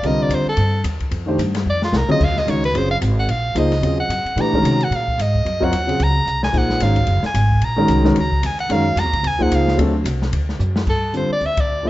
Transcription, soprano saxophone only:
X:1
M:4/4
L:1/8
Q:"Swing" 1/4=222
K:Fmix
V:1 name="Soprano saxophone"
e d c A3 z2 | z4 d F B e | [K:Ebdor] f e d _c =c f z g | f2 e3 g3 |
b3 g f2 e2- | e g3 b3 a | g2 f3 a3 | b3 z b2 a g |
f2 b2 a g f2 | z8 | [K:Cdor] A2 c d =e d2 z |]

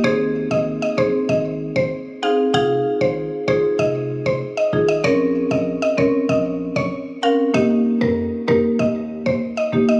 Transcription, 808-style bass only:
X:1
M:4/4
L:1/16
Q:1/4=96
K:Fm
V:1 name="808-style bass" clef=bass
A,,,3 A,,,2 z B,,, z A,,,3 A,,, z4 | F,,,2 z A,,,2 z A,,, z F,,,3 F,,, z2 A,,,2 | B,,,3 B,,,2 z C,, z B,,,3 B,,, z4 | E,,2 z F,,2 z F,, z E,,3 E,, z2 G,,,2 |]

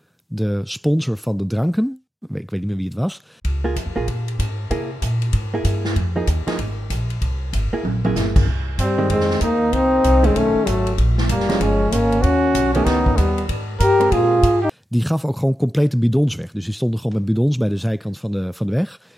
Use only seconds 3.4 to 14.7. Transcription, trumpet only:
X:1
M:4/4
L:1/16
Q:"Swing" 1/4=191
K:Cphr
V:1 name="Trumpet"
z16 | z16 | z16 | z16 |
[K:Fm] z4 C4 C4 E4 | E6 C2 ^C4 =A,3 z | z4 B,4 D4 D4 | ^F6 D2 E4 =B,3 z |
z4 B4 A6 G2 |]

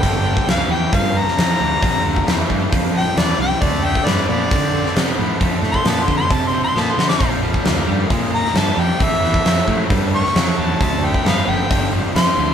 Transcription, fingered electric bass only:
X:1
M:4/4
L:1/8
Q:1/4=134
K:Dm
V:1 name="Fingered electric bass" clef=bass
G,,,2 C,, E,, G,,2 F,, D,, | B,,, D,, E,, G,, F,,2 E,, C,, | D,,2 G,, B,, D,2 C, A,, | F,, A,, B,, D, C,2 B,, D, |
B,,,2 D,, G,, B,,2 G,, F,, | A,,, E,, F,, A,, G,,2 F,, E,, | D,,2 G,, ^F,,, G,,,2 =F,, D,, |]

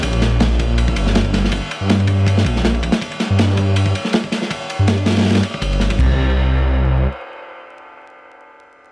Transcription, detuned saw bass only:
X:1
M:4/4
L:1/16
Q:"Swing 16ths" 1/4=161
K:Gm
V:1 name="Detuned saw bass" clef=bass
B,,,8- B,,,2 G,,,6- | G,,, z2 G,,6- G,, B,,,2 B,,,3 z | z3 G,,6- G,, z6 | z3 G,,6- G,, z2 G,,,4 |
C,,12 z4 | z16 |]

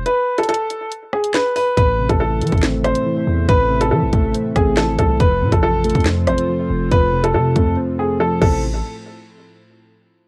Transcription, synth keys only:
X:1
M:4/4
L:1/8
Q:1/4=140
K:Am
V:1 name="Synth keys" clef=bass
z8 | A,, C, E, A, C2 E,2 | A,, C, E, A, C2 E,2 | F,, C, F, A, C2 F,2 |
F,, C, F, A, C2 F, [C,E,A,C] | z8 |]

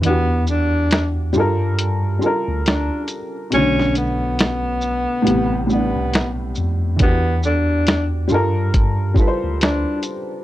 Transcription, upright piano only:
X:1
M:4/4
L:1/8
Q:"Swing 16ths" 1/4=69
K:Em
V:1 name="Upright piano"
[E,DFG]3 [G,=FA_B]2 [G,FAB]2 z | [B,,D,A,^C]3 z [A,,=C,G,B,] [A,,G,B,D]2 z | [E,DFG]3 [G,=FA_B]2 [G,FA=Bc]2 z |]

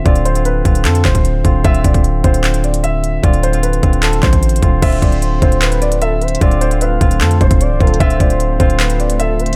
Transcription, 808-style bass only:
X:1
M:4/4
L:1/16
Q:1/4=151
K:Ddor
V:1 name="808-style bass" clef=bass
D,,,6 D,,,2 F,,2 D,,,4 D,,,2 | D,,,2 D,,,4 D,,,8- D,,,2 | D,,,6 D,,,4 A,,,4 D,,,2 | D,,,2 D,,,4 D,,,8- D,,,2 |
D,,,6 D,,,2 F,,2 D,,, D,,,2 C,,, D,,,2 | D,,,2 D,,,4 D,,,8- D,,,2 |]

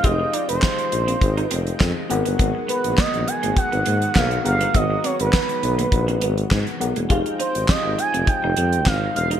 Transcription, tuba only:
X:1
M:4/4
L:1/16
Q:1/4=102
K:Ablyd
V:1 name="Tuba" clef=bass
F,,,2 z F,,, z2 B,,,2 A,,,2 F,,,2 F,, z A,,, G,,, | A,,, z2 B,,, z B,,, z A,,, z A,,, A,,2 _C,,2 G,,,2 | A,,,2 z A,,, z2 _C,,2 B,,,2 A,,,2 A,, z C,, =E,,, | F,,, z2 A,,, z A,,, z F,,, z F,,, F,,2 A,,,2 =E,,,2 |]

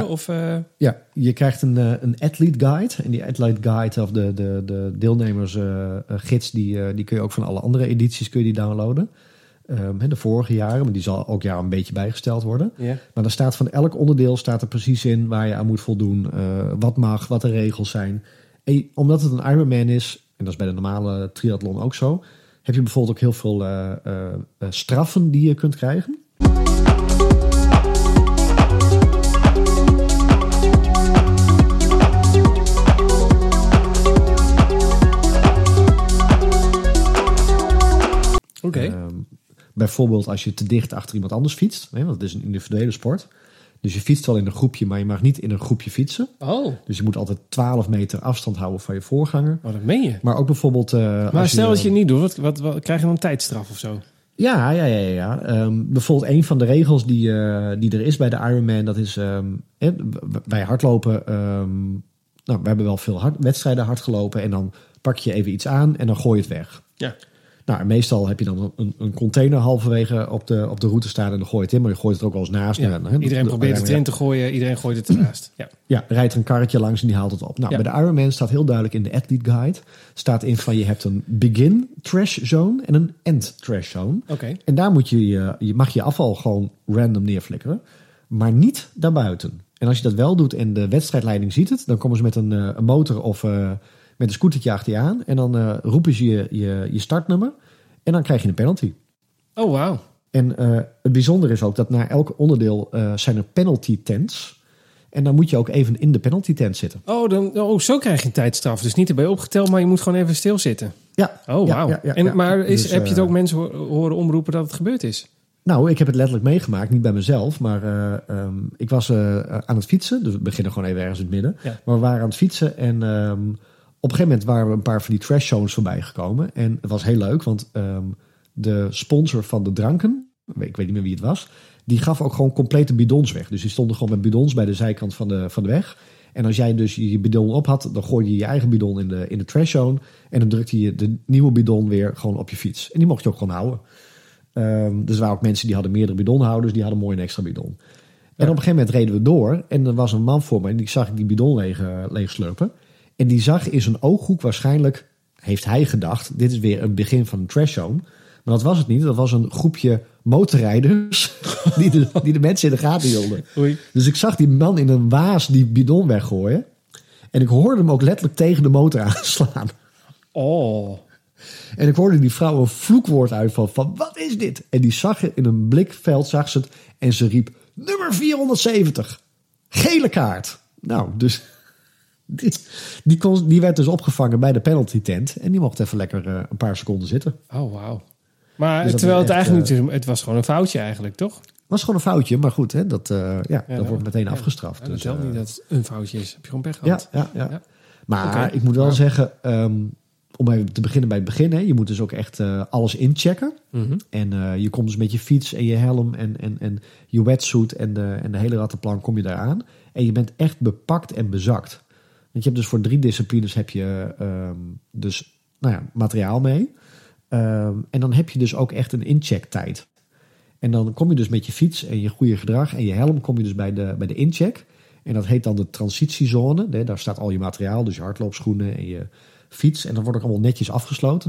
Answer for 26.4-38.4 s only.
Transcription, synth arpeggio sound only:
X:1
M:4/4
L:1/16
Q:1/4=140
K:F#
V:1 name="Synth arpeggio sound"
F z =E z =G F z G E F z3 G F F | F z =E z =G F z G E F z3 G F F | F z =E z =G F z G E F z F z2 f E | F z =E z =G F z G E F z3 G F A |
F z =E z =G F z G E F z3 G F A | F z =E z =G F z G E F z3 G F A | F z =E z =G F z G E F z E z2 F F |]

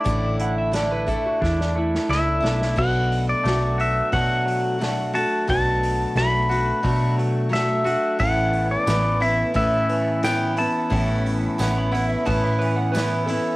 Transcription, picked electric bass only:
X:1
M:4/4
L:1/8
Q:1/4=88
K:Bm
V:1 name="Picked electric bass" clef=bass
A,,,4 E,,2 C,, B,,, | B,,,2 B,,,2 B,,4 | B,,,2 B,,,2 B,,4 | A,,,2 A,,,2 A,,4 |
A,,,2 A,,,2 A,,4 |]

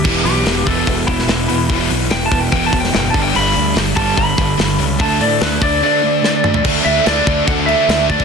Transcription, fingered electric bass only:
X:1
M:4/4
L:1/8
Q:1/4=146
K:Dmix
V:1 name="Fingered electric bass" clef=bass
E,,, B,,, E,,, E,,, E,,, E,,, E,,, E,, | E,,, B,,, E,,, E,,, E,,, E,,, F,,, G,,, | G,,, D,, G,,, G,,, G,,, G,,, G,,, ^C,, | D,, A,, D,, D,, z4 |
D,, D,, D,, D,, D,,2 D,,2 |]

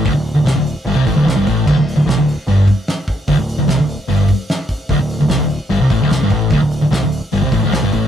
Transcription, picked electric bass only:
X:1
M:4/4
L:1/16
Q:1/4=149
K:Clyd
V:1 name="Picked electric bass" clef=bass
D,,, D,,,2 D,,, C,, D,,,2 z G,,, C,, A,,, D,,, C,, G,,, A,,,2 | D,,, D,,,2 D,,, C,, D,,,2 z G,,,2 z6 | D,,, D,,,2 D,,, C,, D,,,2 z G,,,2 z6 | D,,, D,,,2 D,,, C,, D,,,2 z G,,, C,, A,,, D,,, C,, G,,, A,,,2 |
D,,, D,,,2 D,,, C,, D,,,2 z G,,, C,, A,,, D,,, C,, G,,, A,,,2 |]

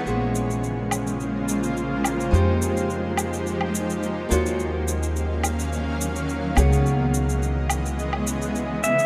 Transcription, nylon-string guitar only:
X:1
M:4/4
L:1/8
Q:"Swing 16ths" 1/4=106
K:Bbm
V:1 name="Nylon-string guitar"
[B,DFAc]8 | [A,EF=Gc]6- [A,EFGc] [B,EF_Gd]- | [B,EFGd]6- [B,EFGd] [_CE_FAd]- | [_CE_FAd]8 |]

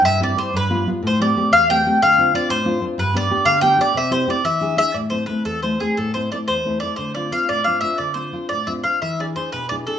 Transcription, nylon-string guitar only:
X:1
M:6/8
L:1/8
Q:3/8=120
K:C
V:1 name="Nylon-string guitar"
G,, [G,CE] [G,CE] G,, [G,B,F] [G,B,F] | A,, [A,CG] [A,CG] E,, [A,CG] [A,CG] | D, [CDF] [CDF] A,, [CDF] [CDF] | G,, [B,DG] [B,DG] D, [B,DG] [B,DG] |
C, [CEG] [CEG] E, [DE^G] [DEG] | [K:Am] A,, [A,CE] [A,CE] E,, [A,CE] [A,CE] | A,, [A,CE] [A,CE] E,, [A,CE] [A,CE] | D, [CDF] [CDF] A,, [CDF] [CDF] |
D, [CDF] [CDF] A,, [CDF] [CDF] | E, [DE^G] [DEG] B,, [DEG] [DEG] |]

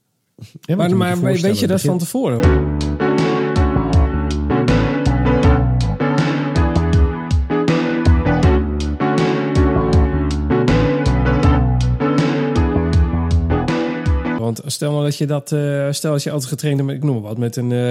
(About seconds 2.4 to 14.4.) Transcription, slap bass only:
X:1
M:4/4
L:1/16
Q:1/4=80
K:Dlyd
V:1 name="Slap bass" clef=bass
D,,3 z4 A,,, z D,,2 B,, A,,, z B,,, z | B,,,3 z4 E,, z6 E,, E,,, | D,,3 z4 A,,, z D,,2 B,, A,,, z B,,, z | B,,,3 z4 E,, z E,,2 E,,, z4 |]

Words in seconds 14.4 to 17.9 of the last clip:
Want stel nou dat je dat, stel als je altijd getraind hebt met, ik noem maar wat, met een,